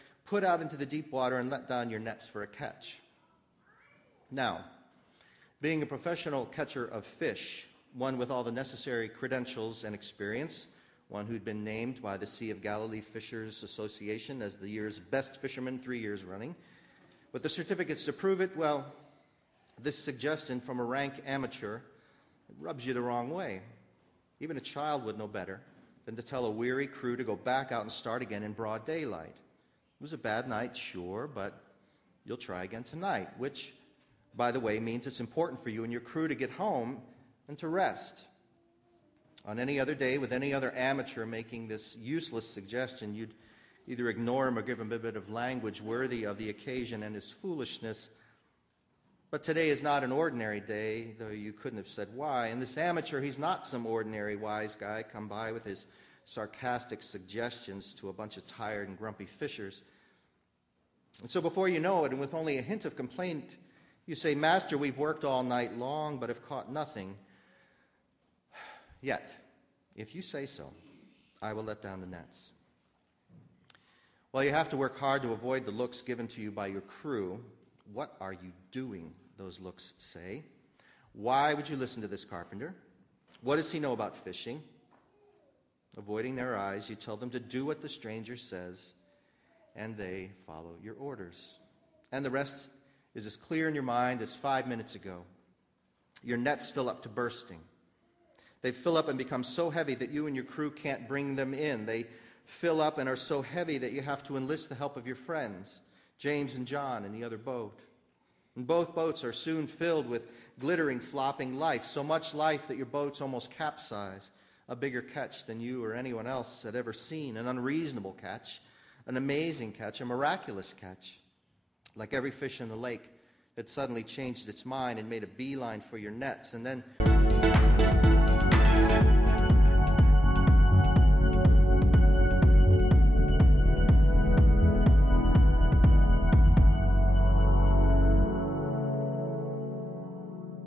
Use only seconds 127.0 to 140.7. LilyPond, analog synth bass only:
\new Staff \with { instrumentName = "Analog synth bass" } { \clef bass \time 4/4 \key fis \minor \tempo 4 = 123 r8 fis,,16 fis,,16 r16 fis,,16 fis,,16 fis,,16 r8 fis,,16 fis,,16 r16 fis,,16 fis,,16 fis,,16 | r8 fis,,16 fis,,16 r16 fis,,16 fis,,16 fis,,16 r8 fis,,16 fis,,16 r16 fis,,16 fis,16 fis,,16 | r8 fis,,16 fis,,16 r16 fis,,16 fis,,16 fis,,16 r8 fis,,16 fis,,16 r16 fis,,16 fis,16 fis,,16 | r8 e,,16 e,,16 r16 e,,16 e,,16 e,,16 r8 e,,16 e,,16 r16 e,,16 e,16 e,,16 |
r8 e,,16 e,,16 r16 e,,16 e,,16 e,,16 r8 e,,16 e,,16 r16 e,16 fis,,8~ | fis,,2. r4 | r1 | }